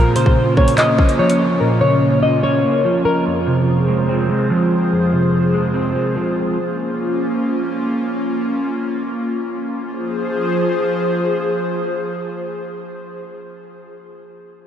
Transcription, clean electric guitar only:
Already playing: A#2
0.15 C#3
0.57 A#3
0.78 C#4
0.99 A#3
1.19 F3
1.60 A#2
1.82 C#3
2.23 A#3
2.43 C#4
2.64 A#3
2.85 F3
3.26 F2
3.47 C3
3.88 G#3
4.09 C4
4.29 G#3
4.50 F3
4.92 F2
5.12 C3
5.54 G#3
5.74 C4
5.95 G#3
6.16 F3

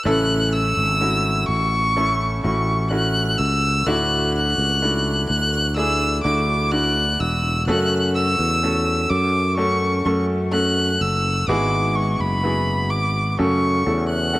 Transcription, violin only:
0.06 F#6
0.53 E6
1.49 C#6
2.44 C#6
2.91 F#6
3.38 E6
3.86 F#6
4.35 F#6
5.30 F#6
5.77 E6
6.24 D6
6.71 F#6
7.20 E6
7.68 F#6
8.15 E6
9.10 D6
9.57 C#6
10.05 C#6
10.52 F#6
11.01 E6
11.48 D6
11.95 C#6
12.20 B5
12.91 D6
13.31 D6
13.37 C#6
14.09 F#6

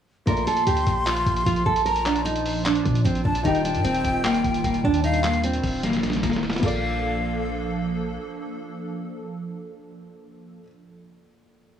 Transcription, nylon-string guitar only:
0.27 A#4
0.47 A4
0.67 G4
1.07 F4
1.46 F4
1.66 A4
1.85 A#4
2.06 D4
2.25 D#4
2.66 D4
3.05 C4
3.25 D4
3.45 D#4
3.65 D4
3.84 C4
4.24 A#3
4.64 A#3
4.85 D4
5.04 D#4
5.24 A#3
5.44 C4
5.84 A#3
6.23 A#3
6.63 A#3

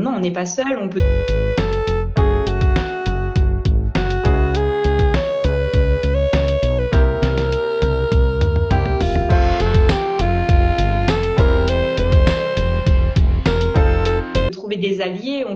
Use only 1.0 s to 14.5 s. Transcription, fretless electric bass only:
1.00 F#1
1.28 G#1
1.58 F#1
1.87 F1
2.17 F#1
2.46 F#1
3.06 F#1
3.36 F#1
3.65 G#1
3.95 F#1
4.25 C#2
4.85 C#2
5.44 C#2
5.74 C#2
6.03 C#2
6.33 C#2
6.62 B1
6.93 C2
7.22 C2
7.82 C2
8.12 C2
8.41 D2
8.71 C2
9.01 E1
9.30 F1
9.60 F1
10.19 F1
10.49 F1
10.78 G1
11.08 F1
11.38 E1
11.97 E1
12.57 E1
12.87 E1
13.16 E1
13.46 E1
13.76 F1
14.35 F1

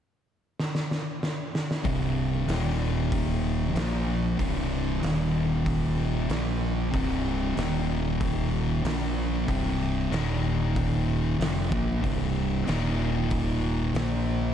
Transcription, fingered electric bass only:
1.85 C1
2.47 D#1
3.74 A#1
4.39 C1
5.03 D#1
6.29 A#1
6.94 C1
7.56 D#1
8.83 A#1
9.48 C1
10.11 D#1
11.39 F1
11.72 A#1
12.04 C1
12.67 D#1
13.94 A#1

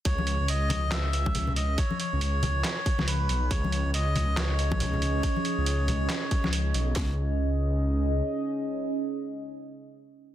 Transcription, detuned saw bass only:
0.05 C#2
0.40 C#2
0.92 C#2
2.13 C#2
2.99 C#2
3.29 B1
3.51 C#2
3.85 C#2
4.37 C#2
5.58 C#2
6.44 C#2
6.74 B1
6.96 C#2

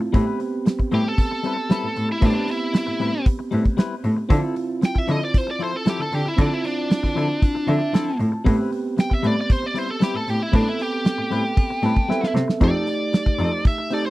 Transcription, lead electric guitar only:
0.94 G4
1.08 A4
2.12 E4
2.25 D4
2.51 E4
2.78 E4
4.86 G5
4.98 E5
5.11 D#5
5.25 D5
5.38 C5
5.51 D5
5.64 C5
5.77 A4
5.89 G4
6.02 A4
6.15 G4
6.28 E4
6.41 D4
6.54 E4
6.66 D4
9.00 G5
9.14 E5
9.27 D5
9.41 D5
9.53 C5
9.66 D5
9.78 C5
9.91 A4
10.03 G4
10.17 A4
10.30 G4
10.42 E4
10.55 D4
10.69 E4
10.82 G4
12.64 D5
13.67 E5
13.93 D5
14.06 C5

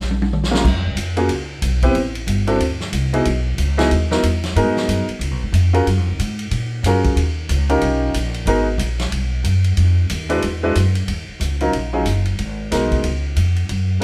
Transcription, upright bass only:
0.00 A#1
0.65 F#2
0.75 F2
0.86 C#2
0.95 F2
1.28 C#2
1.62 B1
1.95 A1
2.27 G1
2.59 D2
2.92 C2
3.26 B1
3.58 C#2
3.91 D#2
4.23 E2
4.56 G#2
4.88 F#2
5.08 muted upright bass stroke
5.19 C#2
5.31 B1
5.43 G#1
5.52 F2
5.86 F#2
5.97 F2
6.08 C#2
6.19 G#2
6.51 A#2
6.83 F#2
7.16 D#2
7.49 C#2
7.82 B1
8.14 A#1
8.46 G#1
8.78 A#1
9.11 B1
9.44 F#2
9.77 F2
10.10 D#2
10.43 E2
10.75 F#2
11.08 D#2
11.29 muted upright bass stroke
11.40 C#2
11.74 A#1
12.05 F#1
12.39 G#1
12.72 B1
13.04 C#2
13.36 F2
13.69 F#2

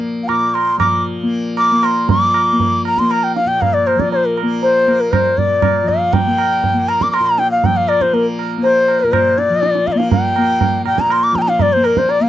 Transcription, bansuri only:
0.23 F5
0.28 D6
0.50 D6
0.54 C6
0.79 D6
1.58 D6
1.84 C6
2.10 D6
2.86 A#5
2.99 C6
3.11 A#5
3.23 G5
3.36 F5
3.48 G5
3.61 F5
3.74 D5
3.87 C5
4.00 D5
4.12 C5
4.25 A#4
4.62 C5
5.01 A#4
5.12 C5
5.38 D5
5.89 F5
6.13 G5
6.89 A#5
7.02 D6
7.11 C6 D6
7.26 A#5
7.39 G5
7.51 F5
7.65 G5
7.77 F5
7.89 D5
8.02 C5
8.14 A#4
8.63 C5
9.00 A#4
9.12 C5
9.38 D5
9.87 F5
9.92 D5
9.98 F5
10.12 G5
10.87 G5
11.00 A#5
11.12 C6
11.23 D6
11.35 G5 A#5
11.42 A#5
11.49 F5
11.62 D5
11.73 C5
11.85 A#4
11.98 C5
12.10 D5
12.22 F5

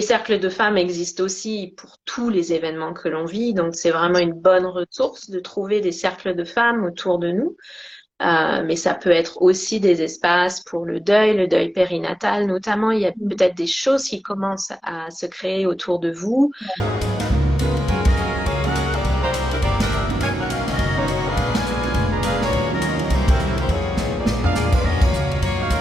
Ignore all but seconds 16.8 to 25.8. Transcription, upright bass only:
Already playing: G#2
17.01 G#2
17.30 C#2
17.88 F#2
18.35 muted upright bass stroke
18.46 C#2
19.04 C2
19.63 G1
20.21 B1
20.68 C2
20.78 F#1
21.37 A#1
21.94 F1
22.53 D#2
23.10 C2
23.68 F2
23.96 A1
24.26 A#1
24.55 E2
24.84 D#2
25.13 C#2
25.41 F#2
25.70 D#2

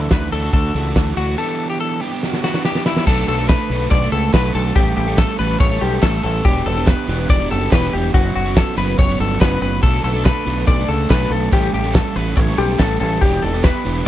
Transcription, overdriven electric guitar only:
Already playing: D3 E3 A3 D4 F#4
0.32 E3 A3 D4 F#4
0.42 A3 D4 F#4
0.74 E3 A3 D4 F#4
0.94 E3 A3 D4 F#4
1.16 E3 A3 D4 F#4
1.37 E3 B3 D4 G4
2.01 E3 B3 D4 G4
2.12 B3 D4 G4
2.44 E3 B3 D4 G4
2.65 E3 B3 D4 G4
2.86 E3 B3 D4 G4
3.07 F#3 A3 D4 A4
3.39 A3 D4 A4
3.71 B2 F#3 A3 D4 A4
4.02 A3 D4 A4
4.34 F#3 A3 D4 A4
4.75 G3 A3 C#4 A4
5.07 G3 A3 C#4 A4
5.39 A2 E3 G3 A3 C#4 A4
5.71 G3 A3 C#4 A4
6.02 G3 A3 C#4 A4
6.44 E3 B3 D4 G4
6.76 B3 D4 G4
7.07 E3 B3 D4 G4
7.40 B3 D4 G4
7.72 E3 B3 D4 G4
8.14 F#3 B3 C#4 F#4
8.44 F#3 B3 C#4 F#4
8.76 F#2 C#3 F#3 B3 C#4 F#4
9.08 F#3 B3 C#4 F#4
9.39 F#3 B3 C#4 F#4
9.82 F#3 A3 D4 A4
10.14 A3 D4 A4
10.45 B2 F#3 A3 D4 A4
10.77 A3 D4 A4
11.09 F#3 A3 D4 A4
11.52 G3 A3 C#4 A4
11.84 G3 A3 C#4 A4
12.15 A2 E3 G3 A3 C#4 A4
12.47 G3 A3 C#4 A4
12.79 G3 A3 C#4 A4
13.21 E3 B3 D4 G4
13.53 B3 D4 G4
13.85 E3 B3 D4 G4

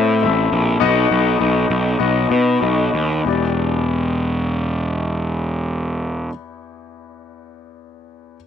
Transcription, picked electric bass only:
Already playing: A2
0.24 A1
0.52 A#1
0.81 B1
1.11 B1
1.41 B1
1.70 B1
2.00 B1
2.31 B2
2.62 B1
2.94 D#2
3.26 E1

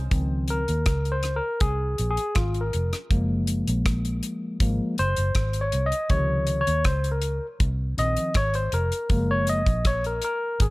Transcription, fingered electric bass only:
0.12 C#2
0.69 D#2
0.87 C#2
1.62 C2
1.99 A#1
2.36 G#1
2.74 F1
3.11 F#1
3.68 A#1
4.61 G#1
4.99 F#1
5.18 F#1
5.35 G#1
5.73 C2
6.11 C#2
6.67 D#2
6.86 C#2
7.61 C2
7.98 A#1
8.36 G#1
8.73 F1
9.10 F#1
9.67 A#1
10.61 G#1

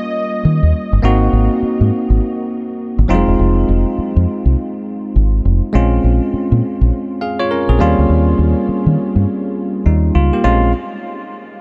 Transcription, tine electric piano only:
Already playing: G3 A#3 C#4 F4
1.02 A#3 C4 D#4 F#4
3.08 F#3 C4 D#4 F4
3.15 G#3
5.73 G#3 C4 C#4 F4
7.21 G#4 F5
7.39 F4 C#5
7.51 C#4 A#4
7.69 C4 G#4
7.79 G3 A#3 C#4 F4
9.86 G3 D#4
10.15 F4
10.33 A#3 G4
10.44 G#3 C4 C#4 F4

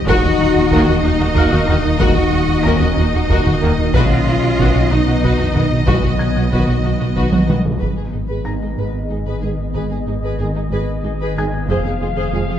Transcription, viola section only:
0.09 F#4
0.24 F#4
0.40 F#4
0.56 F#4
0.73 F#4
0.88 F#4
1.04 F#4
1.20 F#4
1.36 F#4
1.52 F#4
1.69 F#4
2.00 F#4
2.16 F#4
2.32 F#4
2.50 F#4
2.66 F#4
2.82 F#4
2.99 F#4
3.15 F#4
3.31 F#4
3.47 F#4
3.63 F#4
3.94 F#4
4.10 F#4
4.26 F#4
4.42 F#4
4.58 F#4
4.75 F#4
4.91 F#4
5.07 F#4
5.23 F#4
5.39 F#4
5.54 F#4
5.87 F#4
6.03 F#4
6.19 F#4
6.36 F#4
6.52 F#4
6.69 F#4
6.85 F#4
7.01 F#4
7.16 F#4
7.34 F#4
7.50 F#4
7.82 G#4
7.97 G#4
8.15 G#4
8.30 G#4
8.47 G#4
8.63 G#4
8.79 G#4
9.10 G#4
9.27 G#4
9.42 G#4
9.76 G#4
9.92 G#4
10.09 G#4
10.24 G#4
10.41 G#4
10.56 G#4
10.72 G#4
11.04 G#4
11.21 G#4
11.38 G#4
11.69 G#4
11.85 G#4
12.01 G#4
12.16 G#4
12.31 G#4
12.48 G#4

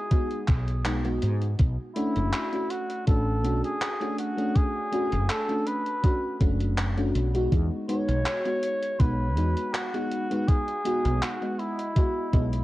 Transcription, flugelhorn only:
Already playing: G#4
1.96 E4
2.71 F#4
3.08 A4
3.65 G#4
4.19 F#4
4.56 G#4
5.30 A4
5.67 B4
7.89 C#5
9.00 B4
9.74 F#4
10.48 G#4
11.23 F#4
11.60 E4

